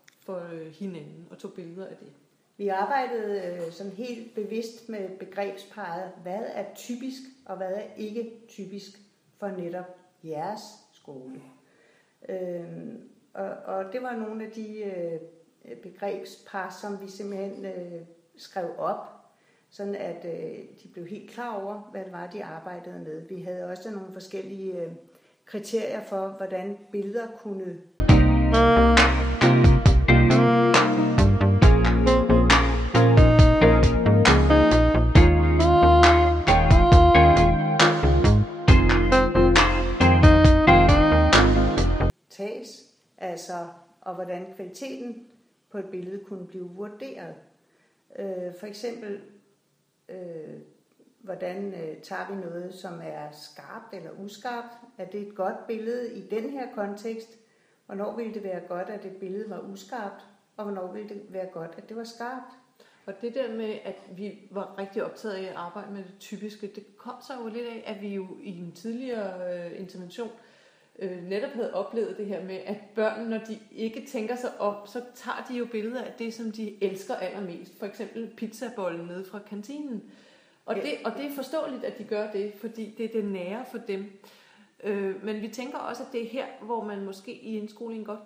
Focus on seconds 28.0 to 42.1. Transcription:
28.08 fm bass C2, synth keys C3 G3 A#3 D#4, clean electric guitar C4 D#4 G4 A#4, kick, closed hi-hat
28.53 alto saxophone A#3, closed hi-hat
28.76 fm bass C2, synth keys C3 G3 A#3 D#4
28.97 clean electric guitar C4 D#4 G4 A#4, clap, closed hi-hat
29.41 synth keys C3 G3 A#3 F4, fm bass C3, clean electric guitar C4 D#4 G4 A#4, clap, closed hi-hat
29.64 kick, closed hi-hat
29.86 fm bass C2, kick, closed hi-hat
30.08 fm bass C2, synth keys C3 G3 A#3 F4, clean electric guitar C4 D#4 G4 C5
30.30 fm bass C3, alto saxophone A#3, closed hi-hat
30.73 synth keys C3 G3 A#3 D#4, muted clean electric guitar stroke, clap, closed hi-hat
30.96 synth keys C3 G3 A#3 D#4, muted clean electric guitar stroke
31.18 fm bass G2, kick, closed hi-hat
31.41 fm bass G2
31.61 fm bass A#1, synth keys F3 A#3 C#4 G#4, clean electric guitar C#4 F4 G#4 A#4, kick, closed hi-hat
31.85 clap
32.06 alto saxophone C4, closed hi-hat
32.28 fm bass A#1, synth keys F3 A#3 C#4 G#4, alto saxophone C4
32.50 clean electric guitar C#4 F4 G#4 A#4, clap, closed hi-hat
32.93 fm bass A#2, synth keys F3 A#3 C#4 A#4, clean electric guitar C#4 F4 G#4 A#4, closed hi-hat
33.17 alto saxophone D#4, kick, closed hi-hat
33.39 kick, closed hi-hat
33.60 fm bass A#1, synth keys F3 A#3 C#4 A#4, clean electric guitar C#4 F4 G#4 A#4
33.83 kick, closed hi-hat
34.06 fm bass G#2
34.26 fm bass C#2, synth keys F3 A#3 C#4 G#4, muted clean electric guitar stroke, clap, closed hi-hat
34.49 synth keys F3 A#3 C#4 G#4, alto saxophone D#4, muted clean electric guitar stroke
34.71 fm bass A#1, closed hi-hat
34.94 fm bass A#1
35.15 fm bass D#2, synth keys D#3 G#3 C#4 F4, clean electric guitar D#4 F4 G#4 C#5, kick, closed hi-hat
35.59 alto saxophone F4, closed hi-hat
35.81 fm bass D#2, synth keys D#3 G#3 C#4 F4
36.03 clean electric guitar D#4 F4 G#4 C#5, clap, closed hi-hat
36.46 fm bass D#1, synth keys D#3 G#3 C#4 G5, clean electric guitar D#4 F4 G#4 C#5, clap, closed hi-hat
36.71 alto saxophone F4, kick, closed hi-hat
36.92 fm bass D#2, kick, closed hi-hat
37.14 fm bass D#2, synth keys D#3 G#3 C#4 G5, clean electric guitar D#4 F4 G#4 C#5
37.36 fm bass D#1, closed hi-hat
37.79 synth keys D#3 G#3 C#4 F4, muted clean electric guitar stroke, clap, closed hi-hat
38.02 fm bass C#2, synth keys D#3 G#3 C#4 F4, muted clean electric guitar stroke
38.24 fm bass G#2, kick, closed hi-hat
38.68 fm bass F1, synth keys D#3 G#3 C4 F4, clean electric guitar D#4 F4 G#4 C5, kick, closed hi-hat
38.90 clap
39.12 alto saxophone C4, closed hi-hat
39.35 fm bass F1, synth keys D#3 G#3 C4 F4, alto saxophone C4
39.55 clean electric guitar D#4 F4 G#4 C5, clap, closed hi-hat
40.00 fm bass F2, synth keys D#3 G#3 C4 G5, clean electric guitar D#4 F4 G#4 C5, closed hi-hat
40.23 alto saxophone D#4, kick, closed hi-hat
40.45 kick, closed hi-hat
40.66 fm bass F1, synth keys D#3 G#3 C4 G5, clean electric guitar D#4 F4 G#4 C5, alto saxophone F4
40.89 alto saxophone D#4, kick, closed hi-hat
41.12 fm bass D#2
41.32 fm bass G#1, synth keys D#3 G#3 C4 F4, muted clean electric guitar stroke, clap, closed hi-hat
41.55 synth keys D#3 G#3 C4 F4, muted clean electric guitar stroke
41.77 fm bass F1, closed hi-hat
42.00 fm bass F1

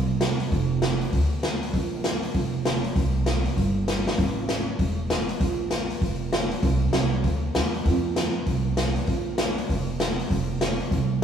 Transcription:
Already playing: upright bass C2
0.21 snare, closed hi-hat
0.40 open hi-hat
0.52 upright bass F1, kick, open hi-hat
0.82 snare, closed hi-hat
1.01 open hi-hat
1.13 upright bass D2, kick, open hi-hat
1.43 snare, closed hi-hat
1.63 open hi-hat
1.74 upright bass A#1, kick, open hi-hat
2.04 snare, closed hi-hat
2.23 open hi-hat
2.34 upright bass F1, kick, open hi-hat
2.65 snare, closed hi-hat
2.84 open hi-hat
2.96 upright bass C2, kick, open hi-hat
3.26 snare, closed hi-hat
3.45 open hi-hat
3.57 upright bass G1, kick, open hi-hat
3.88 snare, closed hi-hat
4.07 snare, open hi-hat
4.18 upright bass A1, kick, open hi-hat
4.49 snare, closed hi-hat
4.79 upright bass E1, kick, open hi-hat
5.10 snare, closed hi-hat
5.29 open hi-hat
5.40 upright bass A#1, kick, open hi-hat
5.71 snare, closed hi-hat
5.90 open hi-hat
6.01 upright bass F1, kick, open hi-hat
6.33 snare, closed hi-hat
6.51 open hi-hat
6.63 upright bass C2, kick, open hi-hat
6.93 upright bass C2, snare, closed hi-hat
7.24 upright bass D2, kick, open hi-hat
7.55 upright bass E2, snare, closed hi-hat
7.75 open hi-hat
7.86 upright bass F2, kick, open hi-hat
8.16 snare, closed hi-hat
8.46 upright bass C2, kick, open hi-hat
8.77 snare, closed hi-hat
8.96 open hi-hat
9.07 upright bass A#1, kick, open hi-hat
9.38 snare, closed hi-hat
9.58 open hi-hat
9.69 upright bass F1, kick, open hi-hat
10.00 snare, closed hi-hat
10.19 open hi-hat
10.30 upright bass F1, kick, open hi-hat
10.61 snare, closed hi-hat
10.80 open hi-hat
10.91 upright bass C2, kick, open hi-hat

